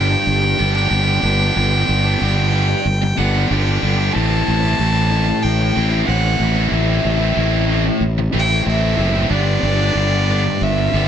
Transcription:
Already playing: G1 G2 G5
0.09 muted distorted electric guitar stroke
0.27 G1
0.42 muted distorted electric guitar stroke
0.58 G1 D3 G3 B3 D4
0.75 G3 B3 D4
0.89 G1 G2 D3 G3 B3 D4
1.23 G1 D3 G3 B3 D4
1.39 G3 B3 D4
1.55 G1 G2 D3 G3 B3 D4
1.89 G1
2.05 G3 B3 D4
2.21 G1 G2 D3 G3 B3 D4
2.53 D3 G3 B3 D4
2.68 muted distorted electric guitar stroke
2.85 G1
3.01 muted distorted electric guitar stroke
3.17 G1 D3 G3 B3 D4 F#5
3.35 G3 B3 D4
3.48 G1 G2 D3 G3 G5
3.52 B3 D4
3.81 G1 D3 G3 B3 D4
3.98 G3 B3 D4
4.13 A1 A2 E3 A3 C4 E4 A5
4.48 A1
4.62 A3 C4 E4
4.79 A1 A2 E3 A3 C4 E4
5.11 E3 A3 C4 E4
5.29 muted distorted electric guitar stroke
5.43 A1 G5
5.61 muted distorted electric guitar stroke
5.76 A1 E3 A3 C4 E4
5.92 A3 C4 E4
6.07 A1 A2 E3 A3 C4 E4 F#5
6.40 A1 E3 A3 C4 E4
6.56 A3 C4 E4
6.71 A1 A2 E3 A3 C4 E4 E5
7.05 A1
7.19 A3 C4 E4
7.37 A1 A2 E3 A3 C4 E4
7.69 E3 A3 C4 E4
7.86 muted distorted electric guitar stroke
8.01 A1
8.18 muted distorted electric guitar stroke
8.33 A1 E3 A3 C4 E4
8.40 G5
8.50 A3 C4 E4
8.65 A1 A2 E3 A3 C4 E4
8.69 E5
8.97 F#1 E3 A3 C4 E4
9.13 A3 C4 E4
9.29 G1 G2 D3 G3 B3 D4 D5
9.63 G1
9.79 G3 B3 D4
9.94 G1 G2 D3 G3 B3 D4
10.29 D3 G3 B3 D4
10.45 muted distorted electric guitar stroke
10.61 G1 E5
10.78 muted distorted electric guitar stroke
10.93 G1 D3 G3 B3 D4

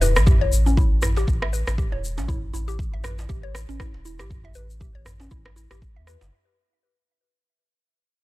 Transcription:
Already playing: E1
0.01 B4, djembe tone, shaker
0.16 A1, cross-stick, shaker
0.27 G4, kick, djembe bass, shaker
0.41 C#5, djembe tone
0.52 A1, shaker
0.66 C#4, djembe tone, shaker
0.77 E4, kick, shaker
0.92 A1
1.02 E4, cross-stick, djembe tone, djembe bass, shaker
1.17 G4, djembe slap, shaker
1.27 A1, kick, djembe tone, shaker
1.42 E5, cross-stick
1.53 B4, shaker
1.67 A1, cross-stick, djembe slap, djembe tone, shaker
1.78 G4, kick, shaker
1.92 E1 C#5, djembe tone
2.04 shaker
2.18 A1 C#4, djembe slap, shaker
2.28 E4, kick, djembe tone, djembe bass, shaker
2.54 A1 E4, djembe tone, shaker
2.68 G4, shaker
2.79 kick, shaker
2.93 A1 E5, djembe tone
3.04 B4, cross-stick, djembe bass, shaker
3.19 djembe slap, djembe tone, shaker
3.29 A1 G4, kick, shaker
3.43 C#5
3.55 cross-stick, djembe tone, shaker
3.69 A1 C#4, shaker
3.80 E4, kick, cross-stick, djembe tone, shaker
3.94 E1, djembe slap
4.05 E4, shaker
4.19 A1 G4, cross-stick, djembe tone, shaker
4.30 kick, djembe bass, shaker
4.44 E5, djembe tone
4.55 A1 B4, shaker
4.70 shaker
4.80 G4, kick, djembe tone, shaker
4.95 A1 C#5
5.05 cross-stick, djembe tone, djembe bass, shaker
5.20 C#4, djembe slap, shaker
5.31 A1 E4, kick, shaker
5.45 cross-stick, djembe slap, djembe tone
5.56 E4, shaker
5.71 A1 G4, cross-stick, djembe slap, djembe tone, shaker
5.82 kick, shaker
5.96 E2 E5
6.07 B4, cross-stick, djembe tone, shaker
6.21 G1, djembe slap, shaker

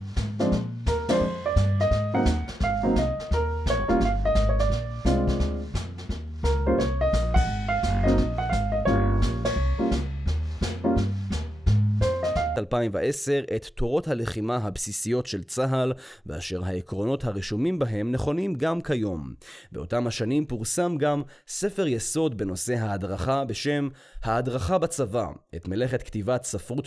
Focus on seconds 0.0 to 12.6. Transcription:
Already playing: G2
0.16 G#2, kick, snare, hi-hat pedal
0.39 F3 G#3 C4 D4, snare
0.52 A#2, brush sweep, kick, snare
0.86 D#2 A#4, kick, snare, hi-hat pedal
1.09 F3 G#3 C4 D4 C5, snare, ride
1.20 F2, brush sweep
1.46 D5
1.56 G2, kick, snare, hi-hat pedal
1.80 D#5, snare
1.91 G#2, brush sweep, kick, snare
2.14 F#3 A#3 C4 D#4 F#5
2.25 D#2, kick, snare, hi-hat pedal
2.48 muted upright bass stroke, snare
2.60 G#1 F5, brush sweep, kick, snare
2.83 F#3 A#3 C4 D#4
2.96 C2 D#5, kick, snare, hi-hat pedal
3.18 muted upright bass stroke, snare
3.31 D#2 A#4, brush sweep, kick, snare
3.66 A#1, kick, snare, hi-hat pedal
3.70 C#5
3.79 G1
3.88 D#1 G3 A#3 C#4 F4, snare
4.00 G1, brush sweep, kick, snare
4.05 F5
4.25 D#5
4.35 G#1, kick, snare, hi-hat pedal
4.49 C#5
4.59 D5, snare
4.70 A#1, brush sweep, kick, snare
5.05 C2 G#3 C4 D4 F4, kick, snare, hi-hat pedal
5.28 kick, snare
5.40 D2, brush sweep, kick, snare
5.74 F2, kick, snare, hi-hat pedal
5.98 snare
6.09 D#2, brush sweep, kick, snare
6.43 C#2 A#4, kick, snare, hi-hat pedal
6.66 G3 A#3 C#4 F4 C5
6.78 C2 C#5, brush sweep, kick, snare
7.01 D#5
7.13 A#1, kick, snare, hi-hat pedal
7.34 F#5, kick, ride
7.47 G#1, brush sweep
7.68 F5
7.83 F#1, kick, snare, hi-hat pedal
8.04 F#3 A#3 C4 D#4 D#5, snare
8.18 A#1, brush sweep, kick, snare
8.38 F#5
8.49 G#1 F5, kick, snare, hi-hat pedal
8.72 D#5
8.85 G1 G3 A#3 C#4 F4 C#5, brush sweep, kick, snare
9.22 A#1, kick, snare, hi-hat pedal
9.45 C#5, snare, ride
9.56 C2, brush sweep
9.78 G3 A#3 C#4 F4, muted upright bass stroke
9.91 C#2, kick, snare, hi-hat pedal
10.26 D#2, brush sweep, kick, snare
10.61 F2, kick, snare, hi-hat pedal
10.84 G3 A#3 C#4 F4
10.96 G2, brush sweep, kick, snare
11.30 D#2, kick, snare, hi-hat pedal
11.66 G#2, brush sweep, kick, snare
12.01 F2 C5, kick, snare, hi-hat pedal
12.23 D#5, snare
12.35 D#2 F5, brush sweep, kick, snare

